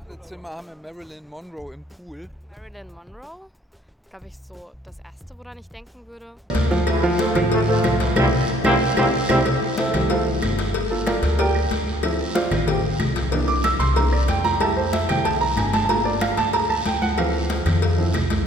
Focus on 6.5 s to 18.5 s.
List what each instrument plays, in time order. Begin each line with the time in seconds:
Already playing: grand piano A#3 A#4 D5
6.54 upright bass D2, cowbell, high conga, short guiro
6.71 grand piano F3 F4 F5, high conga, short guiro
6.87 trombone section E3 E4, cowbell, high conga, long guiro, claves
7.03 grand piano F3 F4 F5, trombone section F3 F4, high conga
7.19 grand piano A3 A4 C5, cowbell, high conga, short guiro
7.35 upright bass A1, grand piano F3 F4 F5, cowbell, high conga, low conga, short guiro, claves
7.52 trombone section A2 A3, cowbell, high conga, long guiro
7.68 trombone section F3 F4, grand piano A3 A4 C5, high conga
7.83 upright bass C2, grand piano F3 F4 F5, cowbell, high conga, short guiro, claves
8.00 trombone section E3 E4, cowbell, high conga, short guiro
8.16 upright bass C2, trombone section G3 A#3 C4, grand piano C4 E4 G4, cowbell, high conga, long guiro, claves
8.64 upright bass C2, trombone section G3 A#3 C4, grand piano C4 E4 G4, cowbell, high conga, long guiro, claves
8.96 upright bass C2, trombone section G3 A#3 C4, grand piano C4 E4 G4, cowbell, high conga, long guiro, claves
9.29 upright bass C2, trombone section G3 A#3 C4, grand piano C4 E4 G4, cowbell, high conga, long guiro, claves
9.45 cowbell, high conga, long guiro, claves
9.62 high conga
9.78 grand piano E4 A4 C5 E5, cowbell, high conga, short guiro
9.94 upright bass C2, grand piano G3 A3 E4, cowbell, high conga, low conga, short guiro, claves
10.10 grand piano F4 A4 C5 F5, cowbell, high conga, long guiro
10.27 high conga
10.42 upright bass G1, cowbell, high conga, short guiro, claves
10.59 cowbell, high conga, short guiro
10.74 cowbell, high conga, long guiro
10.90 grand piano A#3 F4 A4, high conga
11.07 grand piano F4 A#4 D5 F5, cowbell, high conga, short guiro, claves
11.22 upright bass D2, cowbell, high conga, short guiro
11.38 grand piano G4 A#4 D5 G5, cowbell, high conga, long guiro
11.55 high conga, claves
11.71 upright bass D2, cowbell, high conga, short guiro
11.87 short guiro
12.03 grand piano F3 C4 E4, cowbell, high conga, long guiro, claves
12.19 high conga
12.35 grand piano F4 C5 D5 F5, cowbell, high conga, short guiro
12.51 upright bass A1, cowbell, high conga, low conga, short guiro, claves
12.67 grand piano G4 G5, cowbell, high conga, low conga, long guiro
12.84 high conga
12.99 upright bass C2, cowbell, high conga, short guiro, claves
13.16 cowbell, high conga, short guiro
13.31 grand piano E3 A#3 D4, cowbell, high conga, long guiro
13.48 grand piano D6, high conga
13.64 grand piano E6, cowbell, high conga, short guiro, claves
13.79 upright bass C2, grand piano C6, cowbell, high conga, short guiro
13.96 grand piano E3 A#3 D4 A#5, cowbell, high conga, long guiro
14.12 grand piano D5, high conga, claves
14.28 upright bass F2, grand piano G5, cowbell, high conga, short guiro
14.44 grand piano A#5, high conga, short guiro
14.60 grand piano G3 A3 E4 A5, cowbell, high conga, long guiro, claves
14.76 grand piano C5, high conga
14.93 grand piano E5, cowbell, high conga, short guiro
15.08 upright bass C2, grand piano G3 A3 E4 G5, cowbell, high conga, low conga, short guiro, claves
15.25 grand piano A5, cowbell, high conga, long guiro
15.41 grand piano A#5, high conga
15.56 upright bass G1, grand piano G#5, cowbell, high conga, short guiro, claves
15.73 grand piano A5, cowbell, high conga, short guiro
15.85 grand piano A3 A5
15.89 grand piano A#3 F4 A#5, cowbell, high conga
16.05 grand piano D5, high conga
16.21 grand piano F5, cowbell, high conga, short guiro, claves
16.37 upright bass D2, grand piano A5, cowbell, high conga, short guiro
16.53 grand piano A#5, cowbell, high conga, long guiro
16.69 grand piano A5, high conga, claves
16.85 upright bass D2, grand piano G5, cowbell, high conga, short guiro
17.02 grand piano F#5, high conga, short guiro
17.18 grand piano E3 F3 C4 F5, cowbell, high conga, long guiro, claves
17.34 high conga
17.50 cowbell, high conga, short guiro
17.65 upright bass F2, cowbell, high conga, low conga, short guiro, claves
17.82 cowbell, high conga, long guiro
17.98 grand piano F3 C4 E4, high conga
18.14 upright bass C2, cowbell, high conga, short guiro, claves
18.30 cowbell, high conga, short guiro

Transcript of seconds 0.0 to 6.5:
Alle Zimmer haben wir Marilyn Monroe im Pool. Marilyn Monroe? Glaube ich, so das Erste, woran ich denken würde.